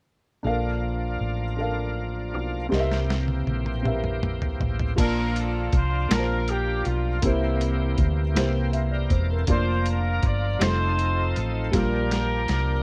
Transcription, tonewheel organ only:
0.44 2.67 F3 soft
0.44 2.67 A#3 soft
0.44 2.67 D4 soft
0.44 2.67 F4 medium
2.72 2.78 D3 soft
2.72 4.94 A#3 soft
2.72 4.94 C4 soft
2.72 4.94 G4 medium
2.79 4.97 E3 soft
4.97 7.19 F3 medium
4.97 7.19 A#3 soft
4.97 7.19 D4 soft
4.97 5.04 G#4 soft
5.04 7.23 F4 medium
7.23 9.45 E3 medium
7.23 9.45 A#3 soft
7.23 9.45 C4 soft
7.23 8.70 G4 medium
8.92 9.11 G4 soft
8.92 9.10 A#4 medium
9.12 9.30 A#4 soft
9.12 9.29 D5 medium
9.30 9.66 A4 soft
9.30 9.66 C5 soft
9.47 10.60 F3 soft
9.47 10.61 A#3 soft
9.47 10.61 D4 soft
9.47 10.61 A#4 medium
10.59 11.71 F3 medium
10.59 11.73 C4 medium
10.59 11.74 D#4 medium
10.59 11.73 A4 medium
11.72 12.82 F3 medium
11.72 12.82 A#3 soft
11.72 12.82 D4 soft
11.72 12.82 G4 medium

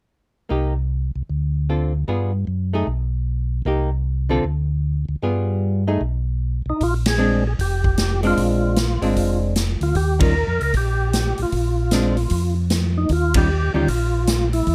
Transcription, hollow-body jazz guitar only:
0.49 0.73 A#3 soft
0.49 0.73 D#4 soft
0.49 0.74 G4 soft
1.69 1.92 D3 soft
1.69 1.92 C4 soft
1.69 1.92 F4 soft
1.69 1.92 A4 soft
2.08 2.31 G3 soft
2.08 2.31 B3 soft
2.08 2.31 F4 soft
2.08 2.31 G#4 soft
2.73 2.86 A3 medium
2.73 2.86 D#4 soft
2.73 2.87 G#4 medium
3.66 3.89 A#3 medium
3.66 3.89 D#4 soft
3.66 3.90 G4 medium
4.29 4.43 D3 medium
4.29 4.43 C4 medium
4.29 4.44 F4 medium
4.29 4.43 A4 medium
5.23 5.83 G3 soft
5.23 5.83 B3 soft
5.23 5.83 F4 soft
5.23 5.83 G#4 medium
5.87 6.01 A3 soft
5.87 6.01 D#4 medium
5.87 6.01 G#4 medium
7.18 7.42 G#3 medium
7.18 7.42 C4 medium
7.18 7.43 D4 medium
8.23 8.74 G#3 medium
8.23 8.75 C4 medium
8.23 8.75 D4 medium
9.02 9.53 G#3 medium
9.02 9.53 C4 medium
9.02 9.54 D4 medium
10.19 10.33 D#3 soft
10.19 10.33 G3 medium
10.19 10.33 C#4 medium
10.19 10.33 F4 medium
11.92 12.15 G#3 medium
11.92 12.15 C4 medium
11.92 12.16 D4 medium
13.35 13.48 D#3 medium
13.35 13.48 G3 soft
13.35 13.48 C#4 medium
13.35 13.48 F4 medium
13.74 13.87 D#3 medium
13.74 13.87 G3 soft
13.74 13.87 C#4 medium
13.74 13.88 F4 medium

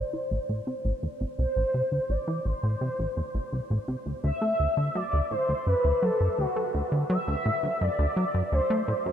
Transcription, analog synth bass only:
0.13 0.25 E3 medium
0.31 0.39 A1 medium
0.49 0.61 A2 medium
0.67 0.75 C3 medium
0.85 0.93 A1 loud
1.03 1.07 E2 medium
1.21 1.25 A1 medium
1.39 1.46 C2 medium
1.56 1.64 A1 medium
1.74 1.82 C3 medium
1.92 2.00 D2 medium
2.09 2.18 A1 medium
2.27 2.40 E3 medium
2.45 2.53 A1 medium
2.63 2.75 A2 medium
2.81 2.89 C3 medium
2.99 3.07 A1 loud
3.17 3.22 E2 medium
3.34 3.39 A1 medium
3.52 3.61 C2 medium
3.70 3.78 A1 medium
3.88 3.96 C3 medium
4.06 4.14 D2 medium
4.24 4.32 D2 medium
4.41 4.54 A3 medium
4.59 4.68 D2 medium
4.77 4.90 D3 medium
4.95 5.03 F#3 medium
5.13 5.21 D2 medium
5.31 5.36 A2 medium
5.49 5.54 D2 medium
5.67 5.75 F#2 medium
5.84 5.93 D2 loud
6.02 6.11 F#3 medium
6.20 6.28 F#2 medium
6.38 6.46 D2 medium
6.56 6.68 A3 medium
6.74 6.82 D2 medium
6.92 7.04 D3 medium
7.10 7.18 F#3 medium
7.28 7.36 D2 loud
7.46 7.50 A2 medium
7.63 7.68 D2 medium
7.81 7.89 F#2 medium
7.99 8.07 D2 medium
8.16 8.25 F#3 medium
8.34 8.43 F#2 medium
8.52 8.60 D2 medium
8.70 8.83 A3 medium
8.88 8.93 A2 medium
9.06 9.12 F#2 medium

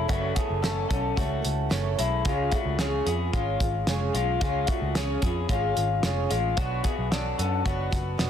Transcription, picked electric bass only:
0.09 0.32 F#1 medium
0.50 0.85 F#1 medium
0.91 1.14 B1 medium
1.18 1.41 C#2 medium
1.45 1.68 C#2 medium
1.72 1.95 F#1 medium
1.99 2.22 B1 medium
2.25 2.48 C#2 medium
2.65 3.00 C#2 medium
3.06 3.29 F2 medium
3.34 3.57 G#1 medium
3.60 3.83 G#1 medium
3.87 4.10 F1 medium
4.14 4.37 B1 medium
4.41 4.64 C#2 loud
4.82 5.16 C#2 medium
5.22 5.45 F2 medium
5.49 5.72 G#1 medium
5.77 6.00 G#1 medium
6.04 6.27 F1 medium
6.31 6.54 A1 medium
6.58 6.81 B1 medium
6.98 7.33 B1 medium
7.39 7.62 F#2 medium
7.66 7.89 F#1 medium
7.93 8.16 F#1 medium
8.19 8.29 E1 medium

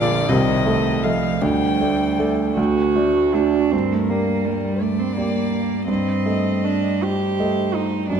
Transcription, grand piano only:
0.00 0.32 A#1 medium
0.00 0.32 A#2 medium
0.00 0.32 A#3 soft
0.00 0.31 F4 medium
0.00 0.31 D5 medium
0.29 0.65 C2 medium
0.29 0.65 C3 medium
0.66 1.00 A3 soft
0.66 1.00 A4 soft
0.66 1.01 D#5 medium
1.04 1.38 A3 soft
1.04 1.38 A4 soft
1.04 1.39 D#5 soft
1.42 1.79 D2 medium
1.42 1.79 D3 medium
1.80 2.15 A3 soft
1.80 2.15 A4 soft
1.80 2.15 D5 soft
2.19 2.53 A3 soft
2.19 2.54 A4 soft
2.19 2.54 D5 soft
2.57 2.94 D2 medium
2.57 2.94 D3 soft
2.96 3.31 A3 soft
2.96 3.31 F#4 soft
2.96 3.31 D5 soft
3.34 3.69 A3 soft
3.34 3.69 F#4 soft
3.34 3.69 D5 soft
3.72 4.08 G2 soft
4.10 5.13 A#3 soft
4.10 5.13 G4 soft
4.10 5.13 D5 soft
5.17 5.84 A#3 soft
5.17 5.85 G4 soft
5.17 5.85 D5 soft
5.88 6.24 G2 soft
6.26 7.35 A3 soft
6.26 7.35 A4 soft
6.26 7.35 D#5 soft
7.39 8.06 A3 soft
7.39 8.06 A4 soft
7.39 8.06 D#5 soft
8.10 8.19 F#2 soft

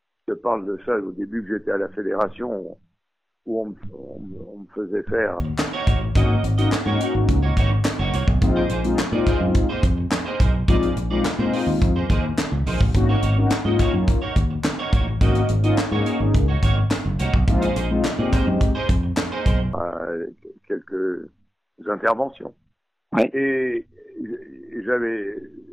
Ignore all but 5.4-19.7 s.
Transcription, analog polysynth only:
6.15 6.36 A#3 medium
6.15 6.36 C#4 medium
6.15 6.36 D#4 medium
6.15 6.36 F#4 loud
6.57 6.71 A#3 medium
6.57 6.71 C#4 medium
6.57 6.71 D#4 medium
6.57 6.72 F#4 loud
6.85 7.40 A#3 medium
6.85 7.40 C#4 medium
6.85 7.40 D#4 medium
6.85 7.40 F#4 medium
8.42 8.62 G#3 medium
8.42 8.62 C4 medium
8.42 8.62 D#4 medium
8.42 8.62 F4 medium
8.84 8.98 G#3 medium
8.84 8.98 C4 medium
8.84 8.98 D#4 medium
8.84 8.98 F4 loud
9.13 9.67 G#3 medium
9.13 9.67 C4 medium
9.13 9.67 D#4 medium
9.13 9.67 F4 medium
10.68 10.89 G#3 medium
10.68 10.89 C4 medium
10.68 10.89 D#4 medium
10.68 10.89 F4 loud
11.10 11.24 G#3 medium
11.10 11.24 C4 medium
11.10 11.24 D#4 medium
11.10 11.24 F4 medium
11.39 11.93 G#3 medium
11.39 11.93 C4 medium
11.39 11.93 D#4 medium
11.39 11.93 F4 medium
12.95 13.15 A#3 medium
12.95 13.15 C#4 medium
12.95 13.15 D#4 medium
12.95 13.15 F#4 loud
13.37 13.51 A#3 medium
13.37 13.51 C#4 medium
13.37 13.51 D#4 medium
13.37 13.51 F#4 medium
13.65 14.19 A#3 medium
13.65 14.20 C#4 medium
13.65 14.20 D#4 medium
13.65 14.20 F4 medium
15.21 15.41 A#3 medium
15.21 15.41 C#4 medium
15.21 15.41 D#4 medium
15.21 15.42 F#4 loud
15.63 15.77 A#3 medium
15.63 15.77 C#4 medium
15.63 15.77 D#4 medium
15.63 15.77 F4 loud
15.91 16.45 A#3 medium
15.91 16.46 C#4 medium
15.91 16.46 D#4 medium
15.91 16.46 G#4 medium
17.47 17.68 G#3 medium
17.47 17.68 C4 medium
17.47 17.68 D#4 medium
17.47 17.68 F4 loud
17.90 18.04 G#3 medium
17.90 18.04 C4 medium
17.90 18.04 D#4 medium
17.90 18.04 F4 medium
18.18 18.72 G#3 medium
18.18 18.72 C4 medium
18.18 18.73 D#4 medium
18.18 18.73 G4 medium

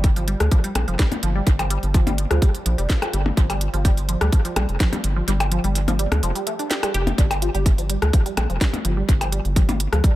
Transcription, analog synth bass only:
0.00 0.35 G1 medium
0.40 0.49 D2 loud
0.75 0.85 A#1 loud
0.88 0.96 F1 medium
1.23 1.41 G1 medium
1.47 1.78 G1 loud
1.83 2.26 G1 medium
2.31 2.39 D2 medium
2.66 2.75 A#1 loud
2.78 2.87 F1 medium
3.13 3.31 G1 medium
3.37 3.68 G1 loud
3.74 4.16 G1 medium
4.21 4.30 D2 medium
4.56 4.66 A#1 loud
4.69 4.77 F1 medium
5.04 5.22 G1 medium
5.28 5.59 G1 loud
5.64 6.06 G1 medium
6.12 6.20 D2 loud
6.23 6.32 F1 loud
6.94 7.12 F1 loud
7.18 7.49 G1 loud
7.54 7.97 G1 medium
8.02 8.10 D2 loud
8.37 8.46 A#1 loud
8.50 8.58 F1 medium
8.85 9.03 G1 medium
9.09 9.40 G1 loud
9.45 9.87 G1 medium
9.92 10.01 D2 loud

